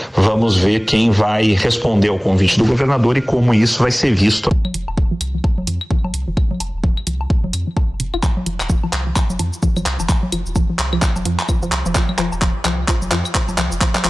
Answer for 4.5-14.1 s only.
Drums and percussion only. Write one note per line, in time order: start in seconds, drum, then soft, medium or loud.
4.51 kick loud
4.65 low conga medium
4.65 claves medium
4.74 closed hi-hat medium
4.88 low woodblock soft
4.98 kick loud
5.21 closed hi-hat medium
5.21 claves medium
5.44 kick loud
5.44 low woodblock soft
5.58 low conga medium
5.67 closed hi-hat loud
5.81 claves medium
5.91 kick loud
6.04 low conga medium
6.04 low woodblock soft
6.14 closed hi-hat medium
6.37 kick loud
6.37 claves medium
6.51 low conga medium
6.60 closed hi-hat medium
6.60 low woodblock soft
6.84 kick loud
6.97 claves medium
7.07 closed hi-hat loud
7.21 low woodblock soft
7.30 kick loud
7.44 low conga medium
7.53 closed hi-hat medium
7.53 claves medium
7.77 kick medium
7.77 low woodblock soft
8.00 closed hi-hat medium
8.14 claves medium
8.23 kick loud
8.23 clap soft
8.23 low woodblock soft
8.23 shaker medium
8.37 low conga medium
8.46 closed hi-hat medium
8.60 clap soft
8.60 claves medium
8.60 shaker soft
8.70 kick loud
8.70 shaker medium
8.84 low woodblock soft
8.93 clap medium
8.93 closed hi-hat medium
9.16 kick loud
9.16 clap medium
9.16 claves medium
9.16 shaker medium
9.30 low conga medium
9.30 shaker soft
9.39 closed hi-hat medium
9.39 low woodblock soft
9.53 shaker soft
9.63 kick loud
9.63 shaker medium
9.76 low conga medium
9.76 claves medium
9.76 shaker soft
9.86 clap medium
9.86 closed hi-hat medium
10.00 low woodblock soft
10.00 shaker soft
10.09 kick loud
10.09 clap medium
10.09 shaker medium
10.23 low conga medium
10.32 closed hi-hat medium
10.32 claves medium
10.46 shaker soft
10.56 kick loud
10.56 low woodblock soft
10.56 shaker medium
10.79 clap medium
10.79 closed hi-hat medium
10.93 claves medium
11.02 kick loud
11.02 clap medium
11.02 shaker medium
11.16 low conga medium
11.16 low woodblock soft
11.16 shaker soft
11.25 closed hi-hat medium
11.39 clap medium
11.39 shaker soft
11.49 kick medium
11.49 claves medium
11.49 shaker medium
11.62 shaker soft
11.72 clap medium
11.72 closed hi-hat medium
11.72 low woodblock soft
11.86 shaker soft
11.95 kick loud
11.95 clap medium
11.95 shaker medium
12.09 low conga medium
12.09 claves medium
12.18 clap medium
12.18 closed hi-hat medium
12.32 low woodblock soft
12.32 shaker soft
12.42 kick loud
12.42 clap medium
12.42 shaker medium
12.65 clap medium
12.65 closed hi-hat medium
12.65 claves medium
12.88 kick loud
12.88 clap medium
12.88 low woodblock soft
12.88 shaker medium
13.02 low conga medium
13.02 shaker soft
13.11 clap medium
13.11 closed hi-hat medium
13.25 claves medium
13.25 shaker soft
13.35 kick medium
13.35 clap medium
13.35 shaker medium
13.49 low conga medium
13.49 low woodblock soft
13.49 shaker soft
13.58 clap medium
13.58 closed hi-hat medium
13.72 shaker soft
13.81 kick loud
13.81 clap medium
13.81 claves medium
13.81 shaker medium
13.95 clap medium
13.95 low conga medium
13.95 shaker soft
14.05 clap medium
14.05 closed hi-hat medium
14.05 low woodblock soft